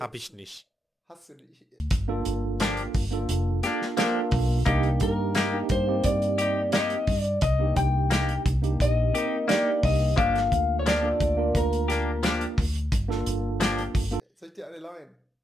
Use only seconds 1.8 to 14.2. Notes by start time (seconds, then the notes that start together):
1.91 G1, kick, closed hi-hat
2.08 A#3 D4 F4 A4
2.25 G1, closed hi-hat
2.60 F3 A#3 D4 G4, snare, closed hi-hat
2.77 closed hi-hat
2.94 G1, kick, open hi-hat
3.11 A#3 D4 F4 A4, closed hi-hat
3.29 F1, closed hi-hat
3.63 A#3 D4 F4 G4 A4, snare, closed hi-hat
3.67 A#3
3.82 snare
3.97 F3 A#3 D4 F4 G4 A4, snare, closed hi-hat
4.31 B1, kick, open hi-hat
4.66 C2 A#3 D4 D#4 G4, kick, closed hi-hat
4.83 closed hi-hat
5.00 G2 A#4, kick, closed hi-hat
5.35 A#3 D#4 G4, snare, closed hi-hat
5.52 A#3 D4 D#4 G4
5.69 G2 C5, kick, closed hi-hat
5.87 A#3 C4 D#4 G4
6.04 G2 D5, kick, closed hi-hat
6.22 closed hi-hat
6.38 D#4 G4, closed hi-hat
6.72 A#3 D#4 G4 D#5, snare, closed hi-hat
6.90 closed hi-hat
7.07 G2, kick, open hi-hat
7.19 D5
7.24 closed hi-hat
7.41 C2 D#5, kick, closed hi-hat
7.59 A#3 D4 D#4 G4
7.76 C2 G5, kick, closed hi-hat
8.10 A#3 D#4 G4, snare, closed hi-hat
8.29 closed hi-hat
8.46 C2, kick, closed hi-hat
8.62 A#3 D4 D#4 G4, closed hi-hat
8.80 A#1 D#5, kick, closed hi-hat
9.13 A#3 C4 D#4 G4 A#4, closed hi-hat
9.18 D#4
9.47 A#3 D4 D#4 G4 D5, snare, closed hi-hat
9.83 C2 D#5, kick, open hi-hat
10.16 G1 F3 A#3 D4 F4 G4 A4 F5, kick, closed hi-hat
10.35 snare, closed hi-hat
10.52 D2, kick, closed hi-hat
10.79 C#5
10.86 F3 A#3 D4 G4 D5, snare, closed hi-hat
11.02 A#3 D4 F4 A4
11.20 D2, kick, closed hi-hat
11.37 A#3 D4 F4 A#4
11.55 D2 A#4, kick, closed hi-hat
11.73 closed hi-hat
11.88 A#3 D4 G4, snare, closed hi-hat
12.23 F3 A#3 D4 G4, snare, closed hi-hat
12.41 closed hi-hat
12.58 D2, kick, open hi-hat
12.75 closed hi-hat
12.92 G1, kick, closed hi-hat
13.08 A#3 D4 F4 A4, snare
13.26 G1, closed hi-hat
13.60 F3 A#3 D4 G4, snare, closed hi-hat
13.78 closed hi-hat
13.95 G1, kick, open hi-hat
14.11 A#3 D4 F4 A4, closed hi-hat